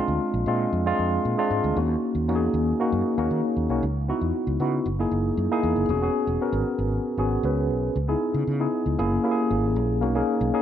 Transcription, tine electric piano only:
Already playing: G#3 C4 D4 F4
0.47 G#3 C4 D4 F4
0.86 G#3 C4 D4 F4
1.38 G#3 C4 D4 F4
1.76 A#3 C#4 D#4 F#4
2.28 A#3 C#4 D#4 F#4
2.35 G#4
2.80 A#3 C#4 D#4 F#4
3.18 A#3 C#4 D#4 F#4
3.70 A#3 C#4 D#4 F#4
4.08 B3 D#4 E4 F#4
4.60 B3 D#4 E4 F#4
4.99 A#3 D#4 E4 G#4
5.51 A#3 D#4 E4 G#4
5.89 B3 C#4 F#4 G#4
6.02 B3 C#4 F#4 G#4
6.41 B3 C#4 F#4 A#4
7.18 B3 C#4 F#4 G#4
7.44 B3 C#4 F#4 B4
8.08 B3 D#4 E4 G#4
8.60 B3 D#4 E4 G#4
8.98 A#3 C#4 E4 G#4
9.24 A#3 C#4 E4 G4
9.31 G#4
10.01 A#3 C#4 D#4 F#4
10.15 A#3 C#4 D#4 G#4
10.54 A#3 C#4 D#4 G#4

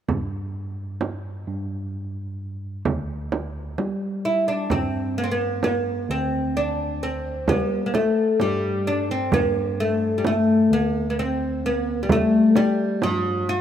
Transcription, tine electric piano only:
0.08 G2
1.47 G2
2.86 D2
3.78 G3
4.71 G2
6.09 D2
7.48 G3
8.40 G2
9.31 G2
10.71 D2
12.10 G3
13.02 G2

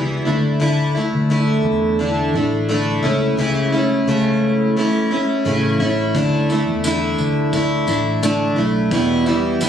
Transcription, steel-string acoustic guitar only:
Already playing: E2 B2 E3 G3 B3 E4
0.25 A3 D4 E4
0.60 D3 A3 D4 E4
0.95 A3 D4 E4
1.30 D3 A3 D4 E4
1.99 D3 A3 D4 E4
2.34 A3 D4 E4
2.69 D3 A3 D4 E4
3.03 A3 C#4 E4
3.37 C#3 E3 A3 C#4 E4
3.72 A3 C#4 E4
4.07 C#3 E3 A3 C#4 E4
4.77 E3 A3 C#4 E4
5.11 A3 C#4 E4
5.45 C#3 E3 A3 C#4 E4
5.80 A3 C#4 E4
6.15 D3 A3 D4 E4
6.50 A3 D4 E4
6.84 D3 A3 D4 E4
7.53 D3 A3 D4 E4
7.87 A3 D4 E4
8.23 D3 A3 D4 E4
8.56 A3 D4 E4
8.91 E2 B2 E3 G3 B3 E4
9.26 E3 G3 B3 E4
9.60 E2 B2 E3 G3 B3 E4

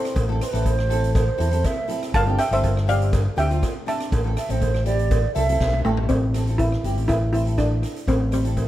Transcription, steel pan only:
Already playing: A4 C5
2.14 F5 A5
2.39 E5 G5
2.53 C5 E5
2.89 D5 F5
3.38 E5 G5
3.88 E5 A5
5.85 A3
6.09 C4
6.58 E4
7.08 E4
7.33 E4
7.58 D4
8.09 C4
8.33 C4

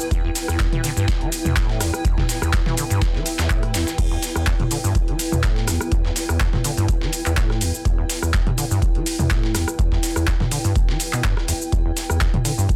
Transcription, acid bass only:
0.11 E2
0.24 E2
0.48 E2
0.59 E2
0.73 E3
0.84 D3
0.97 G2
1.08 E1
1.21 E3
1.45 E2
1.56 A2
1.81 E2
2.05 E2
2.18 E2
2.42 E2
2.53 E2
2.66 E3
2.77 D3
2.90 G2
3.02 E1
3.15 E3
3.39 E2
3.50 A2
3.74 E2
3.98 E2
4.11 E2
4.36 E2
4.47 E2
4.60 G2
4.71 D3
4.84 G2
4.95 E1
5.08 E3
5.32 E2
5.43 A2
5.68 E2
5.92 E2
6.05 E2
6.29 E2
6.53 G2
6.64 D3
6.77 G2
6.89 E1
7.02 E3
7.26 E2
7.37 A2
7.61 E2
7.85 E2
7.98 E2
8.22 E2
8.47 G2
8.58 D3
8.71 G2
8.82 E1
8.95 E3
9.19 E2
9.30 A2
9.55 E2
9.79 E2
9.92 E2
10.16 E2
10.40 G2
10.52 D3
10.65 G2
10.76 E1
10.89 E3
11.13 B2
11.24 G2
11.48 E2
11.72 E2
11.85 E2
12.10 E2
12.21 E2
12.34 G2
12.45 D3
12.58 G2
12.69 E1

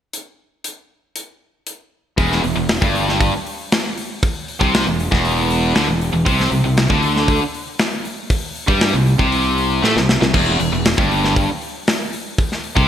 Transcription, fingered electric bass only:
2.18 E1
2.44 E1
2.57 E1
2.82 G1
4.61 C2
4.87 E1
5.12 E1
5.76 D2
5.88 E1
6.14 E1
6.26 C2
6.51 C2
6.64 C2
6.90 D2
8.68 G2
8.94 C2
9.20 C2
9.83 A2
9.96 C2
10.22 C2
10.34 E1
10.60 E1
10.73 E1
10.98 G1
12.77 C2

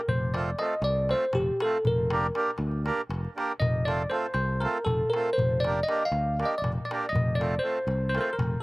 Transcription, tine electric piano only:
0.09 C5
0.34 D5
0.59 D#5
0.84 D5
1.11 C5
1.35 G4
1.62 A4
1.87 A#4
3.60 D#5
3.85 D5
4.10 C5
4.34 C5
4.60 A#4
4.85 A4
5.10 A#4
5.33 C5
5.60 D5
5.83 D#5
6.05 F5
6.45 D#5
6.58 D5
6.85 D5
7.09 D#5
7.35 D5
7.59 C5
8.09 C5
8.18 A#4 C5
8.33 A#4

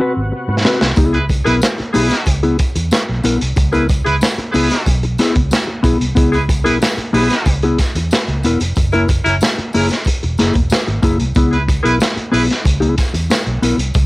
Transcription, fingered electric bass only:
0.17 G#1
0.48 G#2
0.81 C2
0.97 C#2
1.46 B1
1.80 muted fingered electric bass stroke
1.96 B1
2.27 C#2
2.76 E2
3.09 B1
3.25 B1
3.42 C2
3.57 C#2
4.06 C#2
4.38 muted fingered electric bass stroke
4.54 C#2
4.86 B1
5.36 C#2
5.84 B1
6.00 C2
6.17 C#2
6.65 B1
6.98 muted fingered electric bass stroke
7.14 B1
7.46 C#2
7.95 E2
8.28 C#2
8.44 E1
8.61 F1
8.76 F#1
9.25 F#1
9.58 muted fingered electric bass stroke
9.75 F#1
10.24 E1
10.41 F#1
10.55 E1
10.88 G#1
11.03 F#1
11.20 C2
11.36 C#2
11.85 B1
12.17 muted fingered electric bass stroke
12.33 B1
12.65 C#2
13.14 E2
13.47 B1
13.62 B1
13.77 C2
13.95 C#2

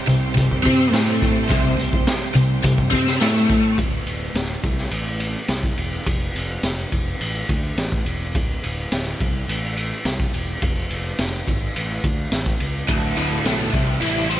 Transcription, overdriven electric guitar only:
0.08 C3
0.35 C3
0.63 C4
0.91 A3
1.49 C3
1.77 C3
2.35 C3
2.64 C3
2.91 C4
3.21 A3
12.88 D2
13.16 A2
13.44 A3
13.72 C3
14.01 E4
14.29 C5

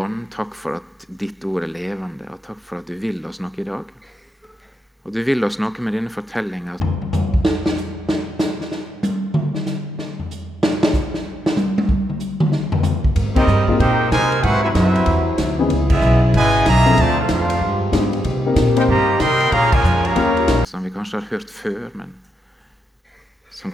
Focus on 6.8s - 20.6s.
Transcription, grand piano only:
13.35 G#3 A#3 C4 D#4 G4
13.68 G#3 A#3 C4 D#4 F4
15.59 E3 B3 C#4 D#4 G#4
16.85 F3 C4 D4 E4 A4
17.92 G3 B3 D4 F4 G#4
18.46 A#3 C4 D#4 G4 A#4
18.76 A#3 C4 D#4 G4 C5
20.16 A#3 C#4 F4 G4 C#5

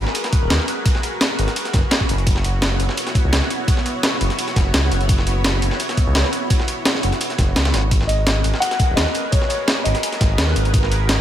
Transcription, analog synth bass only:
0.42 D#1
0.50 D#2
1.39 G#1
1.74 F#1
2.09 F#1
2.80 F#1
3.24 C#2
3.33 C#2
4.21 F#1
4.56 F#1
4.74 C#2
4.91 F#1
5.62 F#1
6.06 C#2
6.15 C#2
7.03 F#1
7.38 F#1
7.56 C#2
7.74 G#1
8.44 G#1
8.89 D#1
8.97 D#2
9.85 G#1
10.21 G#1
10.38 D#2
10.56 G#1

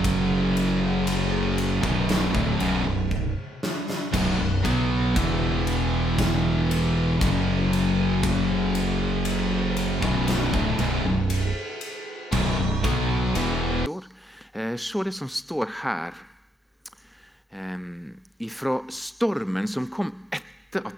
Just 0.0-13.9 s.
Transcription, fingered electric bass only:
Already playing: F#1
1.83 B0
2.35 D1
2.60 B0
2.86 B0
4.14 B0
4.39 B0
4.65 B1
5.17 E1
7.22 F#1
10.02 B0
10.53 D1
10.78 B0
11.04 B0
12.33 B0
12.59 B0
12.84 B1
13.36 E1

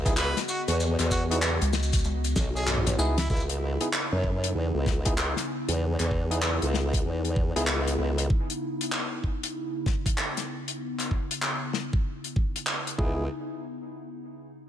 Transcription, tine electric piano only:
0.06 B3 D#4 E4 G#4
1.30 B3 D#4 E4 G#4
2.98 B3 D#4 E4 G#4
3.81 B3 D#4 E4 G#4
5.06 B3 D#4 E4 G#4
6.31 B3 D#4 E4 G#4
7.56 B3 D#4 E4 G#4
12.98 B3 D#4 E4 G#4

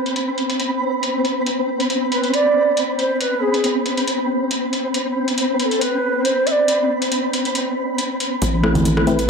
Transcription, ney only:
2.12 B4
2.34 D5
2.99 C5
3.16 C5
3.21 B4
3.42 G#4
5.60 B4
5.64 A4
5.81 B4
6.25 C5
6.47 E5
6.51 D5
9.07 B4

